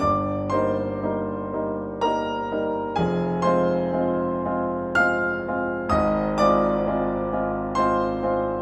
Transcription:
<<
  \new Staff \with { instrumentName = "Grand piano" } { \time 3/4 \key f \dorian \tempo 4 = 63 <d'' d'''>8 <c'' c'''>4. <bes' bes''>4 | <aes' aes''>8 <c'' c'''>4. <f'' f'''>4 | <ees'' ees'''>8 <d'' d'''>4. <c'' c'''>4 | }
  \new Staff \with { instrumentName = "Grand piano" } { \time 3/4 \key f \dorian <g,, g,>8 <g bes ees'>8 <g bes ees'>8 <g bes ees'>8 <g bes ees'>8 <g bes ees'>8 | <f,, f,>8 <aes c' f'>8 <aes c' f'>8 <aes c' f'>8 <aes c' f'>8 <aes c' f'>8 | <aes,, aes,>8 <aes c' f'>8 <aes c' f'>8 <aes c' f'>8 <aes c' f'>8 <aes c' f'>8 | }
>>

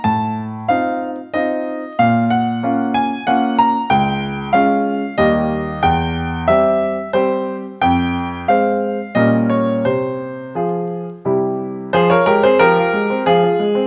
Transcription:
\new Staff \with { instrumentName = "Grand piano" } { \time 3/4 \key bes \minor \tempo 4 = 92 << { a''4 f''4 ees''4 | f''8 ges''4 aes''8 ges''8 bes''8 | \key f \minor g''4 f''4 ees''4 | g''4 e''4 c''4 |
g''4 f''4 ees''8 des''8 | c''2 r4 | <aes' c''>16 <bes' des''>16 <g' bes'>16 <aes' c''>16 <g' bes'>4 <f' aes'>4 | } \\ { a,4 <c' ees' f'>4 <c' ees' f'>4 | bes,4 <bes des' f'>4 <bes des' f'>4 | des,4 <aes des' f'>4 <ees, g bes g'>4 | e,4 <g c' g'>4 <g c' g'>4 |
f,4 <aes c' c''>4 <bes, g des' bes'>4 | c4 <f f' aes'>4 <c g e' g'>4 | f16 f'16 aes16 c'16 f16 f'16 aes16 c'16 f16 f'16 aes16 c'16 | } >> }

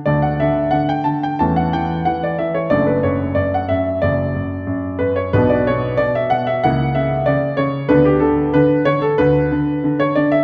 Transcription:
<<
  \new Staff \with { instrumentName = "Grand piano" } { \time 4/4 \key d \major \tempo 4 = 92 << { d''16 fis''16 e''8 fis''16 g''16 a''16 g''16 a''16 fis''16 g''8 fis''16 d''16 e''16 cis''16 | d''16 b'16 cis''8 d''16 fis''16 e''8 d''4. b'16 cis''16 | b'16 d''16 cis''8 d''16 e''16 fis''16 e''16 fis''8 e''8 d''8 cis''8 | b'16 g'16 a'8 b'8 cis''16 a'16 b'4~ b'16 cis''16 d''16 e''16 | } \\ { <a d'>2 <a cis'>2 | <a d'>1 | <b d'>2 <ais e'>2 | <b d'>1 | } >> }
  \new Staff \with { instrumentName = "Grand piano" } { \clef bass \time 4/4 \key d \major <d, d>8 d8 d8 d8 <e, e>8 e8 e8 e8 | <fis,, fis,>8 fis,8 fis,8 fis,8 <fis,, fis,>8 fis,8 fis,8 fis,8 | <b,, b,>8 b,8 b,8 b,8 <cis, cis>8 cis8 cis8 cis8 | <d, d>8 d8 d8 d8 <d, d>8 d8 d8 d8 | }
>>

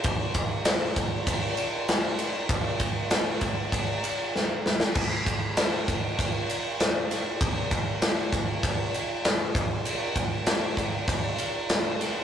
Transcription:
\new DrumStaff \with { instrumentName = "Drums" } \drummode { \time 4/4 \tempo 4 = 98 <bd cymr>8 <bd cymr>8 <cymr sn>8 <bd cymr>8 <bd cymr>8 cymr8 <cymr sn>8 cymr8 | <bd cymr>8 <bd cymr>8 <cymr sn>8 <bd cymr>8 <bd cymr>8 cymr8 sn8 sn16 sn16 | <cymc bd>8 <bd cymr>8 <cymr sn>8 <bd cymr>8 <bd cymr>8 cymr8 <cymr sn>8 <cymr sn>8 | <bd cymr>8 <bd cymr>8 <cymr sn>8 <bd cymr>8 <bd cymr>8 cymr8 <cymr sn>8 <bd cymr>8 |
cymr8 <bd cymr>8 <cymr sn>8 <bd cymr>8 <bd cymr>8 cymr8 <cymr sn>8 <cymr sn>8 | }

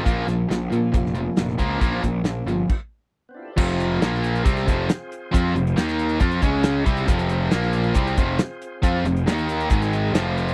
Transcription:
<<
  \new Staff \with { instrumentName = "Tonewheel organ" } { \time 4/4 \key f \minor \tempo 4 = 137 << { r1 | r1 | <b c' d' e' f' g' a' b' c'' d'' e''>8 r2. r8 | r1 |
r1 | r1 | } \\ { r1 | r1 | <c' f' aes' c''>4 <bes f' bes' f''>4 <c' f' aes' c''>2~ | <c' f' aes' c''>4 <bes ees' bes' ees''>4 r8 <aes des' aes' des''>4 <c' f' aes' c''>8~ |
<c' f' aes' c''>4 <bes f' bes' f''>4 <c' f' aes' c''>2~ | <c' f' aes' c''>4 <bes ees' bes' ees''>4 <aes ees' aes' ees''>4 <c' f' aes' c''>4 | } >> }
  \new Staff \with { instrumentName = "Steel-string acoustic guitar" } { \time 4/4 \key f \minor <bes, f bes des' f'>8 <bes des' f'>8 <f bes des' f'>8 <bes des' f'>8 <bes, f bes des' f'>8 <bes des' f'>8 <f bes des' f'>8 <bes f'>8 | <bes, f bes des' f'>8 <bes des' f'>8 <f bes des' f'>8 <bes des' f'>8 r2 | r1 | r1 |
r1 | r1 | }
  \new Staff \with { instrumentName = "Distorted electric guitar" } { \clef bass \time 4/4 \key f \minor <bes, f bes>8 <bes, f>8 <bes, f>8 <bes, f>8 <bes, f>8 <bes, f>8 <bes, f>8 <bes, f bes>8 | <bes, f bes>8 <bes, f>8 <bes, f>8 <bes, f>8 r2 | <f, c f>4 <bes, f bes>4 <c g c'>8 <f, c f>8 r4 | <f c' f'>8 <f, c>8 <ees bes ees'>4 <f c' f'>8 <des aes des'>4 <c g c'>8 |
<f, c f>4 <bes, f bes>4 <c g c'>8 <f, c f>8 r4 | <f c' f'>8 <f, c>8 <ees bes ees'>4 <aes, ees aes>4 <f, c f>4 | }
  \new Staff \with { instrumentName = "Overdriven electric guitar" } { \clef bass \time 4/4 \key f \minor <bes, f bes>8 <bes, f>8 <bes, f>8 <bes, f>8 <bes, f>8 <bes, f>8 <bes, f>8 <bes, f bes>8 | <bes, f bes>8 <bes, f>8 <bes, f>8 <bes, f>8 r2 | <f, c f>4 <bes, f bes>4 <c g c'>8 <f, c f>8 r4 | <f c' f'>8 <f, c>8 <ees bes ees'>4 <f c' f'>8 <des aes des'>4 <c g c'>8 |
<f, c f>4 <bes, f bes>4 <c g c'>8 <f, c f>8 r4 | <f c' f'>8 <f, c>8 <ees bes ees'>4 <aes, ees aes>4 <f, c f>4 | }
  \new Staff \with { instrumentName = "Picked electric bass" } { \clef bass \time 4/4 \key f \minor bes,,8 bes,,8 bes,,8 bes,8 f,,4 f,,8 des,8 | bes,,8 bes,,8 bes,,8 g,,8 r2 | f,,4 bes,,4 c,8 f,,8 r4 | f,8 f,,8 ees,4 f,8 des,4 c,8 |
f,,4 bes,,4 c,8 f,,8 r4 | f,8 f,,8 ees,4 aes,,4 f,,4 | }
  \new DrumStaff \with { instrumentName = "Drums" } \drummode { \time 4/4 <hh bd>8 <hh sn>8 <hh sn>8 hh8 <hh bd>16 sn16 hh8 <hh sn>16 sn16 <hh bd>8 | <hh bd>8 <hh bd>8 <hh sn>8 hh8 <cymc bd>4 r4 | <cymc bd>16 hh16 hh8 <hh sn>16 sn16 hh16 hh16 <hh bd>16 <hh sn>16 <hh bd>8 <hh sn>8 hh8 | <hh bd>8 hh16 hh16 <hh sn>16 <hh sn>16 hh16 hh16 <hh bd>16 hh16 <hh bd>8 <hh sn>8 <hh bd>16 hh16 |
<hh bd>16 hh16 hh8 <hh sn>16 sn16 hh16 hh16 <hh bd>16 hh16 <hh bd>8 <hh sn>8 hh8 | <hh bd>8 hh16 hh16 <hh sn>16 hh16 hh16 hh16 <hh bd>16 <hh sn>16 hh8 <hh sn>8 hh16 hh16 | }
>>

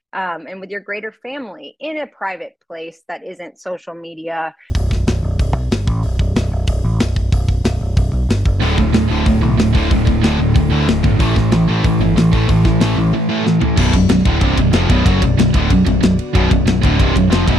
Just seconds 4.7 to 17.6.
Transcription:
<<
  \new Staff \with { instrumentName = "Ambient pad" } { \time 4/4 \key b \minor \tempo 4 = 186 << { r1 | r1 | r1 | r1 |
r1 | r1 | r1 | d''1~ |
d''1 | cis''1 | } \\ { r1 | r1 | r1 | r1 |
r1 | r1 | r1 | <d b fis'>1~ |
<d b fis'>1~ | <d b fis'>1 | } >> }
  \new Staff \with { instrumentName = "Distorted electric guitar" } { \clef bass \time 4/4 \key b \minor r1 | r1 | r1 | <d, a, d>8 <d, a,>8 <d, a,>8 <d, a, d>8 <d, a,>8 <d, a,>8 <d, a,>8 <d, a, d>8 |
<d, a,>8 <d, a,>8 <d, a, d>8 <d, a,>8 <d, a,>8 <d, a, d>8 <d, a,>8 <d, a,>8 | <a, e a>8 <a, e>8 <a, e>8 <a, e a>8 <a, e>8 <a, e>8 <a, e>8 <a, e a>8 | <a, e>8 <a, e>8 <a, e a>8 <a, e>8 <a, e>8 <a, e a>8 <a, e>8 <a, e>8 | <b,, fis, b,>8 <b,, fis,>8 <b,, fis,>8 <d, a, d>8 <c, g, c>8 <b,, fis,>8 <eis, c eis>8 <b,, fis, b,>8 |
<fis, cis fis>8 <b,, fis,>8 <b,, fis,>8 <d, a, d>8 <b,, fis,>8 <b,, fis,>8 <b,, fis,>8 r8 | <b,, fis, b,>8 <b,, fis,>8 <b,, fis,>8 <d, a, d>8 <c, g, c>8 <b,, fis,>8 <eis, c eis>8 <b,, fis, b,>8 | }
  \new Staff \with { instrumentName = "Distorted electric guitar" } { \clef bass \time 4/4 \key b \minor r1 | r1 | r1 | <d, a, d>8 <d, a,>8 <d, a,>8 <d, a, d>8 <d, a,>8 <d, a,>8 <d, a,>8 <d, a, d>8 |
<d, a,>8 <d, a,>8 <d, a, d>8 <d, a,>8 <d, a,>8 <d, a, d>8 <d, a,>8 <d, a,>8 | <a, e a>8 <a, e>8 <a, e>8 <a, e a>8 <a, e>8 <a, e>8 <a, e>8 <a, e a>8 | <a, e>8 <a, e>8 <a, e a>8 <a, e>8 <a, e>8 <a, e a>8 <a, e>8 <a, e>8 | <b,, fis, b,>8 <b,, fis,>8 <b,, fis,>8 <d, a, d>8 <c, g, c>8 <b,, fis,>8 <eis, c eis>8 <b,, fis, b,>8 |
<fis, cis fis>8 <b,, fis,>8 <b,, fis,>8 <d, a, d>8 <b,, fis,>8 <b,, fis,>8 <b,, fis,>8 r8 | <b,, fis, b,>8 <b,, fis,>8 <b,, fis,>8 <d, a, d>8 <c, g, c>8 <b,, fis,>8 <eis, c eis>8 <b,, fis, b,>8 | }
  \new Staff \with { instrumentName = "Overdriven electric guitar" } { \clef bass \time 4/4 \key b \minor r1 | r1 | r1 | <d, a, d>2.~ <d, a, d>8 <d, a, d>8 |
<d, a, d>2.~ <d, a, d>8 <d, a, d>8 | <a, e a>2.~ <a, e a>8 <a, e a>8 | <a, e a>2.~ <a, e a>8 <a, e a>8 | <b,, fis, b,>8 <b,, fis,>8 <b,, fis,>8 <d, a, d>8 <c, g, c>8 <b,, fis,>8 <eis, c eis>8 <b,, fis, b,>8 |
<fis, cis fis>8 <b,, fis,>8 <b,, fis,>8 <d, a, d>8 <b,, fis,>8 <b,, fis,>8 <b,, fis,>8 r8 | <b,, fis, b,>8 <b,, fis,>8 <b,, fis,>8 <d, a, d>8 <c, g, c>8 <b,, fis,>8 <eis, c eis>8 <b,, fis, b,>8 | }
  \new Staff \with { instrumentName = "Picked electric bass" } { \clef bass \time 4/4 \key b \minor b,,,4 b,,,8 b,,,8 b,,,8 b,,8 g,,8 a,,8 | b,,,8 b,,,8 b,,,8 b,,,8 b,,,8 a,,8 b,,,4 | b,,,4 b,,,8 b,,,8 b,,,8 b,,8 g,,8 fis,,8 | d,,8 d,,8 d,,8 d,,8 d,,8 b,,8 d,,4 |
d,,4 d,,8 d,,8 d,,8 d,8 d,,8 g,,8 | a,,8 a,,8 a,,8 a,,8 a,,8 g,,8 a,,4 | a,,4 a,,8 a,,8 r2 | b,,,8 b,,,8 b,,,8 d,,8 c,,8 b,,,8 eis,,8 b,,,8 |
fis,,8 b,,,8 b,,,8 d,,8 b,,,8 b,,,8 b,,,8 r8 | b,,,8 b,,,8 b,,,8 d,,8 c,,8 b,,,8 eis,,8 b,,,8 | }
  \new DrumStaff \with { instrumentName = "Drums" } \drummode { \time 4/4 <hho bd>8 <bd sn>8 <hho sn>4 <hho bd>4 <hho sn>8 bd8 | hho8 bd8 <hho sn>4 <hho bd>4 <hho sn>8 bd8 | <hho bd>8 bd8 <hho sn>4 <hho bd>4 <hho sn>8 bd8 | hho8 bd8 <hho sn>4 <hho bd>4 <hho sn>8 bd8 |
<hho bd>8 bd8 <hho sn>4 <hho bd>4 <hho sn>8 bd8 | <hho bd>8 <bd sn>8 <hho sn>4 <hho bd>4 <hho sn>8 bd8 | <hho bd>8 <bd sn>8 <hho sn>4 r4 sn8 tomfh8 | <cymc bd>8 <bd cymr>8 <cymr sn>16 sn16 <bd cymr>8 <bd cymr>8 <bd cymr>8 <cymr sn>8 <bd cymr>8 |
<bd cymr>8 <bd cymr>8 <cymr sn>16 sn16 <bd cymr>8 <bd cymr>8 <bd cymr>8 <cymr sn>8 cymr8 | <bd cymr>8 <bd cymr>8 <cymr sn>8 <bd cymr>8 <bd cymr>8 <bd cymr>8 <cymr sn>8 <bd cymr>8 | }
>>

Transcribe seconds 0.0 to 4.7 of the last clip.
um, and with your greater family in a private place that isn't social media